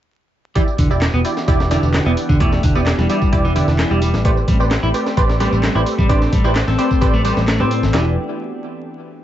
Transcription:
0.55 E3 B3 D4 E4 F#4 G4 D5, kick, closed hi-hat, tambourine
0.68 tambourine
0.78 E1 D3, kick, closed hi-hat, open hi-hat, tambourine
0.90 E4 G4 D5, tambourine
1.02 snare, clap, closed hi-hat, tambourine
1.14 E1 B3, tambourine
1.24 E4 G4 D5, closed hi-hat, open hi-hat, tambourine
1.37 snare, tambourine
1.48 E1 E4 G4 D5, kick, closed hi-hat, tambourine
1.60 snare, tambourine
1.71 D3 E4 G4 D5, snare, closed hi-hat, open hi-hat, tambourine
1.83 E1, tambourine
1.94 snare, clap, closed hi-hat, tambourine
2.06 E1 B3 E4 G4 D5, tambourine
2.17 closed hi-hat, open hi-hat, tambourine
2.29 E1 D3, kick, tambourine
2.40 A3 E4 G4 D5, kick, closed hi-hat, tambourine
2.52 snare, tambourine
2.63 E1 D3, kick, closed hi-hat, open hi-hat, tambourine
2.75 B3 E4 G4 D5, tambourine
2.86 snare, clap, closed hi-hat, tambourine
2.98 E1 G3, snare, tambourine
3.09 G3 E4 G4 D5, closed hi-hat, open hi-hat, tambourine
3.22 kick, tambourine
3.32 E1 E4 G4 D5, kick, closed hi-hat, tambourine
3.45 E3, tambourine
3.55 D3 E4 G4 D5, closed hi-hat, open hi-hat, tambourine
3.67 E1, snare, tambourine
3.79 E3, snare, clap, closed hi-hat, tambourine
3.91 E1 G3 E4 G4 D5, tambourine
4.02 G3, closed hi-hat, open hi-hat, tambourine
4.14 A1, snare, tambourine
4.25 A3 C4 G4 B4 C5 D5, kick, closed hi-hat, tambourine
4.37 tambourine
4.48 A1 G3, kick, closed hi-hat, open hi-hat, tambourine
4.60 G4 B4 C5 D5, tambourine
4.71 snare, clap, closed hi-hat, tambourine
4.83 A1 E4, tambourine
4.94 G4 B4 C5 D5, closed hi-hat, open hi-hat, tambourine
5.06 snare, tambourine
5.17 A1 G4 B4 C5 D5, kick, closed hi-hat, tambourine
5.29 snare, tambourine
5.40 G3 G4 B4 C5 D5, snare, closed hi-hat, open hi-hat, tambourine
5.52 A1, tambourine
5.63 snare, clap, closed hi-hat, tambourine
5.75 A1 E4 G4 B4 C5 D5, tambourine
5.86 closed hi-hat, open hi-hat, tambourine
5.98 A1 G3, kick, tambourine
6.09 D4 G4 A4 B4 C5 D5, kick, closed hi-hat, tambourine
6.22 snare, tambourine
6.33 A1 G3, kick, closed hi-hat, open hi-hat, tambourine
6.44 E4 G4 B4 C5 D5, tambourine
6.56 snare, clap, closed hi-hat, tambourine
6.68 A1 C4, snare, tambourine
6.78 C4 G4 B4 C5 D5, closed hi-hat, open hi-hat, tambourine
6.91 kick, tambourine
7.01 A1 G4 B4 C5 D5, kick, closed hi-hat, tambourine
7.14 A3, tambourine
7.24 G3 G4 B4 C5 D5, closed hi-hat, open hi-hat, tambourine
7.37 A1, snare, tambourine
7.48 A3, snare, clap, closed hi-hat, tambourine
7.60 A2 C4 G4 B4 C5 D5, tambourine
7.71 C4, closed hi-hat, open hi-hat, tambourine
7.83 A1, snare, tambourine
7.94 E1 E3 B3 D4 E4 F#4 G4 D5, snare, clap

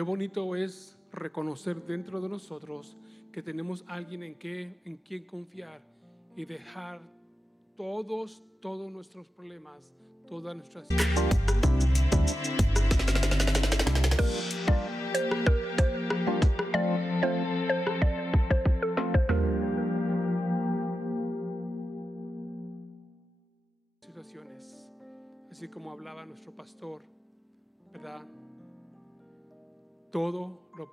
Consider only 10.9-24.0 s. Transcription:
Already playing: D2 F3 A#3 G4
11.00 cross-stick, clap, shaker
11.16 G3 A#3 D4 F4, shaker
11.31 G1, kick, closed hi-hat, shaker
11.48 cross-stick, shaker
11.63 C2 D3 G3 C4 D4 E4, kick, shaker
11.80 shaker
11.95 closed hi-hat, shaker
12.12 D2 G3 C4 D4 E4, kick, shaker
12.27 shaker
12.44 shaker
12.59 G1, kick, closed hi-hat, shaker
12.76 cross-stick, shaker
12.91 kick, snare, shaker
12.99 snare
13.08 snare, shaker
13.15 snare
13.23 snare, closed hi-hat, shaker
13.31 snare
13.40 snare, shaker
13.47 snare
13.55 snare, shaker
13.63 snare
13.72 snare, shaker
13.79 snare
13.86 C2 G3 C4 D4 E4, snare, closed hi-hat, shaker
13.95 snare
14.04 snare, shaker
14.11 snare
14.18 F3 G3 A#3 D4 F4 G4 A#4, kick, crash
14.51 closed hi-hat
14.67 G3 A#3 D4 F4 D5, kick
15.14 C5, closed hi-hat
15.31 cross-stick
15.46 A#4, kick
15.78 C5, kick, closed hi-hat
16.10 cross-stick
16.27 G3 A#3 D4 F4
16.42 kick, closed hi-hat
16.59 cross-stick
16.74 F3 A3 C4 F4 A4 D5
17.23 F3 A3 C4 F4 C5
17.69 C5
17.87 cross-stick
18.02 D5, kick
18.34 kick
18.50 C5, kick
18.65 kick
18.82 A4
18.97 F3 A3 C4 F4, snare
19.14 C5, kick
19.29 F3 G3 A#3 D4 F4 G4 A#4, snare, floor tom, open hi-hat

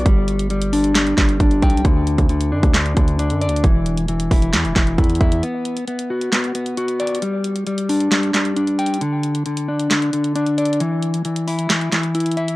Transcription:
0.06 G1 G3, kick, closed hi-hat
0.28 closed hi-hat
0.39 closed hi-hat
0.50 G3, closed hi-hat
0.62 closed hi-hat
0.73 D4, open hi-hat
0.84 closed hi-hat
0.95 G3, snare, clap, closed hi-hat
1.07 closed hi-hat
1.18 G1 G3, kick, snare, clap, closed hi-hat
1.29 closed hi-hat
1.40 G1 D4, kick, closed hi-hat
1.51 closed hi-hat
1.62 B1 G5, kick, closed hi-hat
1.70 closed hi-hat
1.77 closed hi-hat
1.85 D2 D3, kick, closed hi-hat
2.07 closed hi-hat
2.18 D2, kick, closed hi-hat
2.29 D3, closed hi-hat
2.41 closed hi-hat
2.52 F#2 D4
2.63 D2, kick, closed hi-hat
2.74 D3, snare, clap, closed hi-hat
2.86 closed hi-hat
2.97 D2 D3, kick, closed hi-hat
3.08 closed hi-hat
3.19 D4, closed hi-hat
3.30 F#2, closed hi-hat
3.41 D5, closed hi-hat
3.47 D2, closed hi-hat
3.56 closed hi-hat
3.64 E1 E3, kick, closed hi-hat
3.86 closed hi-hat
3.97 closed hi-hat
4.08 E3, closed hi-hat
4.20 closed hi-hat
4.31 E1 E4, kick, open hi-hat
4.42 closed hi-hat
4.53 E2 E3, snare, clap, closed hi-hat
4.65 E1, closed hi-hat
4.76 E1 E3, kick, snare, clap, closed hi-hat
4.87 closed hi-hat
4.98 E2 E4, kick, closed hi-hat
5.04 closed hi-hat
5.10 closed hi-hat
5.15 closed hi-hat
5.21 E2 E5, kick, closed hi-hat
5.32 closed hi-hat
5.43 B3, closed hi-hat
5.65 closed hi-hat
5.77 closed hi-hat
5.88 B3, closed hi-hat
5.99 closed hi-hat
6.10 F#4
6.21 closed hi-hat
6.32 B3, snare, clap, closed hi-hat
6.44 closed hi-hat
6.55 B3, closed hi-hat
6.66 closed hi-hat
6.77 F#4, closed hi-hat
6.88 closed hi-hat
7.00 D5, closed hi-hat
7.07 closed hi-hat
7.15 closed hi-hat
7.22 G3, closed hi-hat
7.44 closed hi-hat
7.56 closed hi-hat
7.67 G3, closed hi-hat
7.78 closed hi-hat
7.89 D4, open hi-hat
8.00 closed hi-hat
8.12 G3, snare, clap, closed hi-hat
8.23 closed hi-hat
8.34 G3, snare, clap, closed hi-hat
8.45 closed hi-hat
8.56 D4, closed hi-hat
8.67 closed hi-hat
8.79 G5, closed hi-hat
8.86 closed hi-hat
8.94 closed hi-hat
9.01 D3, closed hi-hat
9.23 closed hi-hat
9.35 closed hi-hat
9.46 D3, closed hi-hat
9.57 closed hi-hat
9.68 D4
9.79 closed hi-hat
9.91 D3, snare, clap, closed hi-hat
10.02 closed hi-hat
10.13 D3, closed hi-hat
10.24 closed hi-hat
10.36 D4, closed hi-hat
10.46 closed hi-hat
10.58 D5, closed hi-hat
10.65 closed hi-hat
10.73 closed hi-hat
10.80 E3, closed hi-hat
11.02 closed hi-hat
11.14 closed hi-hat
11.25 E3, closed hi-hat
11.36 closed hi-hat
11.48 E4, open hi-hat
11.59 closed hi-hat
11.70 E3, snare, clap, closed hi-hat
11.81 closed hi-hat
11.92 E3, snare, clap, closed hi-hat
12.03 closed hi-hat
12.15 E4, closed hi-hat
12.20 closed hi-hat
12.26 closed hi-hat
12.31 closed hi-hat
12.37 E5, closed hi-hat
12.48 closed hi-hat

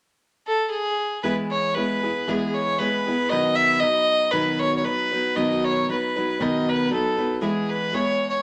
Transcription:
0.47 A4
0.71 G#4
1.23 E3 G#3 B3 E4 G#4 B4
1.51 C#5
1.75 G#3 B3 E4 G#4 B4
2.03 B3 E4 G#4
2.27 E3 G#3 B3 E4 G#4
2.54 C#5
2.79 G#3 B3 E4 G#4 B4
3.07 B3 E4 G#4
3.30 B2 D#3 F#3 B3 D#4 B4 D#5
3.56 E5
3.80 F#3 B3 D#4 B4 D#5
4.31 B2 D#3 F#3 B3 D#4 B4
4.59 C#5
4.77 C#5
4.83 F#3 B3 D#4 B4
5.11 F#3 B3 D#4 B4
5.36 B2 D#3 F#3 B3 D#4 B4 D#5
5.65 C#5
5.88 F#3 B3 D#4 B4
6.16 F#3 B3 D#4 B4
6.40 B2 D#3 F#3 B3 D#4 B4 D#5
6.70 B4
6.91 F#3 B3 D#4 A4 B4
7.17 F#3 B3 D#4 B4
7.41 E3 G#3 B3 E4 G#4
7.70 B4
7.92 G#3 B3 E4 G#4 C#5
8.29 C#5

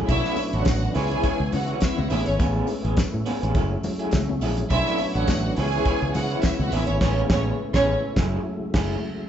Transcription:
Already playing: F#3 A3 C#4
0.08 B1 B3 D4 E4 A4 C#5 E5, kick, closed hi-hat, tambourine, muted conga
0.25 snare
0.36 muted clean electric guitar stroke, open hi-hat, tambourine, muted conga
0.52 A1 D4 F#4 A4 C#5 F#5, closed hi-hat
0.65 A1, muted clean electric guitar stroke, kick, snare, closed hi-hat, tambourine, high conga
0.82 muted clean electric guitar stroke
0.94 C#2 E3 G#3 E4 G#4 B4 C#5 G#5, open hi-hat, tambourine, muted conga
1.11 E4 B4 C#5, closed hi-hat
1.23 E4 B4 C#5, kick, closed hi-hat, tambourine
1.39 C#2, muted clean electric guitar stroke
1.52 C#3 F#4 F#5, muted clean electric guitar stroke, open hi-hat, tambourine, low conga
1.67 E4 B4 C#5, closed hi-hat
1.80 E4 E5, kick, snare, closed hi-hat, tambourine, high conga
1.97 C#2 F#4 F#5, muted clean electric guitar stroke, high conga
2.10 A1 G#3 A3 B3 C#4 E4 G#4 E5, open hi-hat, tambourine
2.26 G#1 C#4 C#5, muted clean electric guitar stroke, closed hi-hat
2.39 A1 B3 C#4 G#4, kick, closed hi-hat, tambourine, muted conga
2.67 muted clean electric guitar stroke, open hi-hat, tambourine, muted conga
2.83 A1 B3 C#4 G#4, closed hi-hat
2.97 muted clean electric guitar stroke, kick, snare, closed hi-hat, tambourine, high conga
3.13 A2, muted clean electric guitar stroke
3.26 B3 C#4 G#4, open hi-hat, muted conga
3.42 A1 B3 C#4 G#4, closed hi-hat
3.54 F#1 F#3 A3 E4 G#4, kick, closed hi-hat, tambourine
3.71 muted clean electric guitar stroke
3.83 muted clean electric guitar stroke, open hi-hat, tambourine, low conga
3.99 A3 E4 G#4, closed hi-hat
4.11 C#2, kick, snare, closed hi-hat, tambourine, high conga
4.29 muted clean electric guitar stroke, high conga
4.41 A#1 A3 E4 G#4, open hi-hat, tambourine
4.57 muted clean electric guitar stroke, closed hi-hat
4.70 B1 B3 C#4 D4 E4 G#4 C5 E5, kick, closed hi-hat, tambourine, muted conga
4.82 D4 A4 C#5
4.86 snare
4.97 muted clean electric guitar stroke, open hi-hat, tambourine, muted conga
5.14 A1 D4 F#4 A4 C#5 F#5, closed hi-hat
5.27 A1, muted clean electric guitar stroke, kick, snare, closed hi-hat, tambourine, high conga
5.45 muted clean electric guitar stroke
5.57 C#2 E3 G#3 E4 G#4 B4 C#5 G#5, open hi-hat, muted conga
5.73 E4 B4 C#5, closed hi-hat
5.85 E4 B4 C#5, kick, closed hi-hat, tambourine
6.02 C#2, muted clean electric guitar stroke
6.14 C#3 F#4 F#5, muted clean electric guitar stroke, open hi-hat, tambourine, low conga
6.30 E4 B4 C#5, closed hi-hat
6.42 E4 E5, kick, snare, closed hi-hat, tambourine, high conga
6.58 C#2 F#4 F#5, muted clean electric guitar stroke, high conga
6.71 A1 C#3 A3 B3 C#4 E4 G#4 E5, open hi-hat, tambourine
6.86 G#1 C#4 C#5, muted clean electric guitar stroke, closed hi-hat
7.00 A1 B3 C#4 G#4 C#5, kick, snare, crash
7.29 A1 B3 C#4 G#4 C#5, kick, snare
7.74 A1 B3 C#4 G#4 C#5, kick, snare
8.16 F#1 F#3 A3 E4 G#4, kick, snare
8.74 F#1 A3 E4 G#4, kick, snare, crash

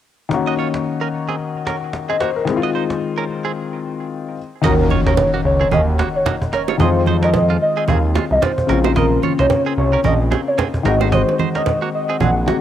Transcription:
0.29 D#3 A#3 C#4, cajon slap
0.34 F#4
0.47 F#4 D#5, cajon slap
0.58 F4 C#5, cajon slap
0.74 cajon slap
0.85 cajon slap
1.01 C#4 A#4, cajon slap
1.13 cajon slap
1.28 C4 G#4, cajon slap
1.39 cajon slap
1.55 cajon slap
1.67 C#4 A#4, cajon slap
1.82 cajon slap
1.93 cajon slap
2.09 C4 G#4 D#5, cajon slap
2.20 A#3 F#4 C5, cajon slap
2.36 A#4, cajon slap
2.45 D#3 G#3 C4, cajon slap
2.50 E4
2.56 F4
2.63 F#4 D#5, cajon slap
2.74 D#4 C5, cajon slap
2.90 cajon slap
3.01 cajon slap
3.17 C#4 A#4, cajon slap
3.29 cajon slap
3.44 C4 G#4, cajon slap
4.61 D#2 D#3 A#3 C#4 F#4 A#4 D#5, cajon bass, cajon slap, impact, low conga
4.66 F#4
4.90 F4 C#5, low conga
5.06 D#2 C#4 A#4 C#5, cajon slap
5.17 cajon bass, high bongo
5.34 A#3 F#4
5.45 C#2 C#5
5.61 C4 G#4
5.71 D#2 C#4 G#4 D#5, cajon bass, low conga
5.99 A#3 F#4, cajon slap, low bongo
6.16 C#5
6.26 A#3 F#4, cajon bass, cajon slap, high bongo
6.42 cajon bass
6.53 C#4 A#4 C#5, cajon slap
6.68 F4 C#5, high bongo, low bongo
6.78 F2 D#3 G#3 C4 G#4 C5 D#5, cajon bass, cajon slap, low conga
6.82 F4
7.06 D#4 C5, low conga
7.23 C#4 A#4 D#5, cajon slap
7.34 cajon bass, high bongo
7.50 G#3 F4
7.62 D#5
7.77 C4 G#4
7.88 D#2 C4 G#4 F5, cajon bass, low conga
8.15 G#3 F4, cajon slap, low bongo
8.31 C2 D#5
8.42 G#3 F4 C5, cajon bass, cajon slap, high bongo
8.58 cajon bass
8.67 A#1 C#3 A#3 C4 C#4 A#4, cajon slap
8.72 F4
8.84 D#4 C5, high bongo, low bongo
8.96 A#4 D#5, cajon bass, cajon slap, low conga
9.23 F4 C#5, low conga
9.39 C2 D#4 C5 C#5, cajon slap
9.50 cajon bass, high bongo
9.66 C4 G#4
9.77 C2 C#5
9.93 C#4 A#4
10.04 A#1 C#4 A#4 D#5, cajon bass, low conga
10.31 C4 G#4, cajon slap, low bongo
10.48 C#5
10.58 C4 G#4, cajon bass, cajon slap, high bongo
10.74 cajon bass
10.83 G#1 D#3 G#3 C4 D#4 A#4 D#5, cajon slap
10.88 F#4
11.01 D#4 C5, high bongo, low bongo
11.12 F#4 C5 D#5, cajon bass, cajon slap, low conga
11.29 high bongo
11.39 D#4 C5, low conga
11.55 C#4 A#4 D#5, cajon slap
11.66 cajon bass, high bongo
11.82 A#3 F#4
11.94 D#5
12.09 C4 G#4
12.20 A#1 C4 G#4 F#5, cajon bass, low conga
12.46 D#3 G#3 A#3 C4 F#4, cajon slap, low bongo

